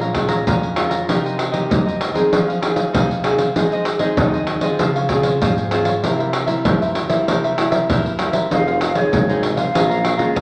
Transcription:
Already playing: A#2 C#4 F4
0.01 C#5 F5 A#5, pandeiro
0.14 G#3 C#4 F4, muted cavaquinho stroke, pandeiro, surdo
0.28 C#5 F5 A#5, pandeiro
0.47 F2 G#4 C#5 F5 A#5, pandeiro, surdo
0.63 pandeiro
0.76 G#3 C#4 F4 G#4 C#5 F5 A#5, pandeiro
0.89 C#5 F5 A#5, pandeiro
1.09 C3 A#3 D#4 G4 A#4 C5 D#5, pandeiro, surdo
1.24 A#4 C5 D#5, pandeiro
1.38 muted cavaquinho stroke, pandeiro
1.52 A#3 D#4 G4 A#4 C5 D#5, pandeiro
1.69 G2 D#4 A#4 C5 D#5, pandeiro, surdo
1.86 A#4 C5 D#5, pandeiro
2.01 pandeiro
2.13 C4 D#4 G#4 A#4 C5 D#5, pandeiro
2.31 F3 D#4 G#4 C5 F5, pandeiro, surdo
2.48 G#4 C5 F5, pandeiro
2.62 C4 D#4 G#4, muted cavaquinho stroke, pandeiro
2.76 G#4 C5 F5, pandeiro
2.93 C3 D#4 G#4 C5 F5, pandeiro, surdo
3.11 pandeiro
3.24 C4 D#4 G#4 C5 F5, pandeiro
3.38 G#4 C5 F5, pandeiro
3.56 G#3 C4 D#4 G#4 C5 D#5, pandeiro, surdo
3.72 G#4 C5 D#5, pandeiro
3.85 muted cavaquinho stroke, pandeiro
3.99 C4 D#4 G#4 C5 D#5, pandeiro
4.17 D#3 D#4 G#4 C5 D#5, pandeiro, surdo
4.34 G#4 C5 D#5, pandeiro
4.47 pandeiro
4.61 C4 F4 G#4 C5 D#5, pandeiro
4.79 C#3 F4 C5 C#5 F5, pandeiro, surdo
4.96 C5 C#5 F5, pandeiro
5.09 C4 F4 G#4, muted cavaquinho stroke, pandeiro, surdo
5.23 C5 C#5 F5, pandeiro
5.41 G#2 F4 C5 C#5 F5, pandeiro, surdo
5.58 pandeiro
5.71 C4 F4 G#4 C5 C#5 F5, pandeiro
5.85 C5 C#5 F5, pandeiro
6.03 C3 G3 A#3 E4 A#4 C5 E5, pandeiro, surdo
6.19 A#4 C5 E5, pandeiro
6.33 muted cavaquinho stroke, pandeiro
6.46 G3 A#3 E4 A#4 C5 E5, pandeiro
6.65 G2 E4 A#4 C5 E5, pandeiro, surdo
6.82 A#4 C5 E5, pandeiro
6.95 pandeiro
7.09 G3 A#3 E4 A#4 C5 E5, pandeiro
7.27 C3 E4 A#4 C5 E5, pandeiro, surdo
7.44 A#4 C5 E5, pandeiro
7.57 G3 A#3 E4, muted cavaquinho stroke, pandeiro
7.71 A#4 C5 E5, pandeiro
7.89 G2 E4 A#4 C5 E5, pandeiro, surdo
8.06 pandeiro
8.19 G3 A#3 E4 A#4 C5 E5, pandeiro
8.33 A#4 C5 E5, pandeiro
8.51 F1 F3 C4 D#4 G#4 C5 F5, pandeiro, surdo
8.67 G#4 C5 F5, pandeiro
8.80 muted cavaquinho stroke, pandeiro
8.94 F1 C4 D#4 G#4 C5 C#5 F5, pandeiro
9.12 G#1 C3 D#4 G#4 C5 F5, pandeiro, surdo
9.28 C4 D#4 G#4 C5 F5, pandeiro
9.43 D#5, pandeiro
9.56 G#4 C5 F5, pandeiro
9.74 A#1 A#2 G#3 C#4 F4 G#4 C#5 F5 A#5, pandeiro, surdo
9.90 C#5 F5 A#5, pandeiro
10.04 muted cavaquinho stroke, pandeiro
10.17 A#2 G#3 C#4 F4 C#5 F5 A#5, pandeiro
10.35 F2 G#4 C#5 F5 A#5, pandeiro, surdo

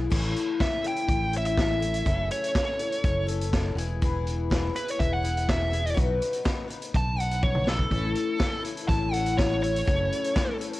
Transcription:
Already playing: B3 E4 G#4
0.10 A1 A2 E3 A3 C#4 E4 A4, kick, crash
0.36 closed hi-hat
0.60 A3 C#4 E4 A4 E5, kick, snare, closed hi-hat
0.83 A3 C#4 E4 A4, closed hi-hat
0.88 G5
0.96 closed hi-hat
1.08 A1, kick, closed hi-hat
1.32 A3 C#4 E4 A4, closed hi-hat
1.38 E5
1.45 E5, closed hi-hat
1.58 kick, snare, closed hi-hat
1.80 A3 C#4 E4 A4, closed hi-hat
1.94 closed hi-hat
2.05 F#1 F#2 C#3 E3 A3 C#4 A4, kick, closed hi-hat
2.31 C#5, closed hi-hat
2.44 closed hi-hat
2.55 E3 A3 C#4 A4, kick, snare, closed hi-hat
2.79 E3 A3 C#4 A4, closed hi-hat
2.92 closed hi-hat
3.04 F#1, kick, closed hi-hat
3.27 E3 A3 C#4 A4, closed hi-hat
3.41 closed hi-hat
3.53 kick, snare, closed hi-hat
3.75 E1 E4 G#4, closed hi-hat
3.80 B3
4.02 E3 B3 E4 G#4, kick, closed hi-hat
4.27 closed hi-hat
4.50 E3 B3 E4 G#4, kick, snare, closed hi-hat
4.74 B3 E4 G#4 B4, closed hi-hat
4.88 C#5, closed hi-hat
4.99 E1 E5, kick, closed hi-hat
5.13 F#5
5.23 B3 E4 G#4, closed hi-hat
5.37 closed hi-hat
5.49 E5, kick, snare, closed hi-hat
5.71 B3 E4 G#4, closed hi-hat
5.87 closed hi-hat
5.94 B1 B2 F#3 B3 D#4 B4, kick, closed hi-hat
6.22 closed hi-hat
6.33 closed hi-hat
6.43 F#3 B3 D#4 B4, kick, snare, closed hi-hat
6.68 B3 D#4 B4, closed hi-hat
6.82 closed hi-hat
6.94 B1 A5, kick, closed hi-hat
7.17 B3 D#4 B4 F#5, closed hi-hat
7.31 closed hi-hat
7.43 C#5, kick, high tom
7.55 mid tom
7.66 B3 D#4 A4 B4, snare
7.79 kick
7.91 A1 A2 E3 A3 C#4 E4 A4, kick, closed hi-hat
8.15 closed hi-hat
8.38 A3 C#4 E4 A4, kick, snare, closed hi-hat
8.61 A3 C#4 E4 A4, closed hi-hat
8.77 closed hi-hat
8.88 A1 A5, kick, snare, closed hi-hat
9.11 A3 C#4 E4 A4 F#5, closed hi-hat
9.26 closed hi-hat
9.37 C#5, kick, snare, closed hi-hat
9.61 A3 C#4 E4 A4 C#5, closed hi-hat
9.76 closed hi-hat
9.84 F#1 F#2 C#3 E3 A3 C#4 A4, kick, closed hi-hat
10.12 closed hi-hat
10.24 closed hi-hat
10.34 E3 A3 C#4 A4, kick, snare, closed hi-hat
10.58 E3 A3 C#4 A4, closed hi-hat
10.73 closed hi-hat

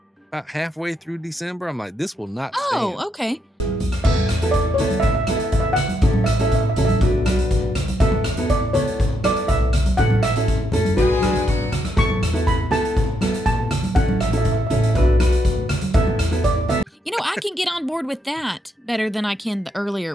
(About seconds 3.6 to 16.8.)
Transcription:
Already playing: B3 E4 G#4
3.67 high conga
3.80 B1, closed hi-hat, high conga, low conga
3.92 E2, cross-stick, closed hi-hat
4.04 E2 B3 E4 A4 E5, kick, crash
4.17 high conga
4.29 E2, cross-stick, closed hi-hat
4.42 B3 E4 A4, closed hi-hat
4.51 D5, kick, closed hi-hat
4.74 C#5
4.78 C#2 B3 E4 A4, closed hi-hat, low conga
4.90 closed hi-hat, high conga
5.00 E5, kick, closed hi-hat
5.08 E5
5.15 E5
5.24 E5, cross-stick, closed hi-hat
5.28 B3 E4 A4 E5, high conga
5.37 E5, closed hi-hat
5.44 E5
5.52 E2 E5, kick, closed hi-hat
5.60 E5
5.73 F#5, cross-stick, closed hi-hat, low conga
5.88 closed hi-hat, high conga
6.02 A1 C#4 E4 A4, kick, closed hi-hat
6.13 high conga
6.24 A1 E5, cross-stick, closed hi-hat
6.33 E5
6.39 C#4 E4 A4 E5, closed hi-hat
6.48 E5, kick, closed hi-hat
6.55 E5
6.61 E5
6.70 E5
6.76 A1 C#4 E4 A4 E5, closed hi-hat, low conga
6.85 E5, closed hi-hat, high conga
7.01 B1 D4 F#4 B4, kick, closed hi-hat
7.25 D4 F#4 B4, cross-stick, closed hi-hat, high conga
7.39 closed hi-hat
7.51 B1, kick, closed hi-hat
7.75 cross-stick, closed hi-hat, low conga
7.88 closed hi-hat, high conga
8.00 E2 B3 E4 A4 E5, kick, closed hi-hat
8.12 high conga
8.24 E2, cross-stick, closed hi-hat
8.37 B3 E4 A4, closed hi-hat
8.50 D5, kick, closed hi-hat
8.73 C#2 B3 E4 A4 C#5, closed hi-hat, low conga
8.88 closed hi-hat
9.00 kick, closed hi-hat
9.24 B3 E4 A4 D5, cross-stick, closed hi-hat, high conga
9.36 closed hi-hat
9.48 B1 E5, kick, closed hi-hat
9.73 cross-stick, closed hi-hat, low conga
9.86 closed hi-hat, high conga
9.97 A1 C#4 E4 A4 F#5, kick, closed hi-hat
10.10 high conga
10.23 A1 E5, cross-stick, closed hi-hat
10.36 C#4 E4 A4, closed hi-hat
10.48 kick, closed hi-hat
10.72 F#1 C#4 E4 A4, closed hi-hat, high conga, low conga
10.85 closed hi-hat, high conga
10.96 B1 G#3 D4 F#4 G#4 B4, kick, closed hi-hat
11.22 D4 F#4 B4, cross-stick, closed hi-hat, high conga
11.34 closed hi-hat, low conga
11.48 B1 F#3 F#4, kick, closed hi-hat
11.72 cross-stick, closed hi-hat, low conga
11.84 cross-stick, closed hi-hat, high conga
11.96 E2 B3 E4 A4 C#6, kick, closed hi-hat
12.10 high conga
12.22 E2, cross-stick, closed hi-hat
12.33 B3 E4 A4, closed hi-hat
12.47 B5, kick, closed hi-hat
12.71 C#2 B3 E4 A4 A5, closed hi-hat, low conga
12.85 closed hi-hat
12.97 kick, closed hi-hat
13.21 B3 E4 A4, cross-stick, closed hi-hat, high conga
13.34 closed hi-hat
13.46 A#1 A5, kick, closed hi-hat
13.71 cross-stick, closed hi-hat, low conga
13.83 closed hi-hat, high conga
13.95 A1 C#4 E4 A4 F#5, kick, closed hi-hat
14.09 high conga
14.20 A1 E5, cross-stick, closed hi-hat
14.31 C#4 E4 A4 E5, closed hi-hat
14.38 E5
14.45 E5, kick, closed hi-hat
14.53 E5
14.58 E5
14.67 C#4 E4 E5, closed hi-hat, low conga
14.71 A1 A4 E5
14.81 E5, closed hi-hat
14.90 E5
14.95 B1 D4 F#4 B4 E5, kick, closed hi-hat
15.03 E5
15.20 D4 F#4 B4, cross-stick, closed hi-hat, high conga
15.32 closed hi-hat
15.45 D2, kick, closed hi-hat
15.69 cross-stick, closed hi-hat, low conga
15.81 closed hi-hat, high conga
15.94 E2 B3 E4 A4 E5, kick, closed hi-hat
16.07 high conga
16.19 E2, cross-stick, closed hi-hat
16.31 B3 E4 A4, closed hi-hat
16.44 D5, kick, closed hi-hat
16.68 C#2 B3 E4 A4 E5, closed hi-hat, low conga

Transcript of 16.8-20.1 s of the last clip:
You know, I can get on board with that better than I can the earlier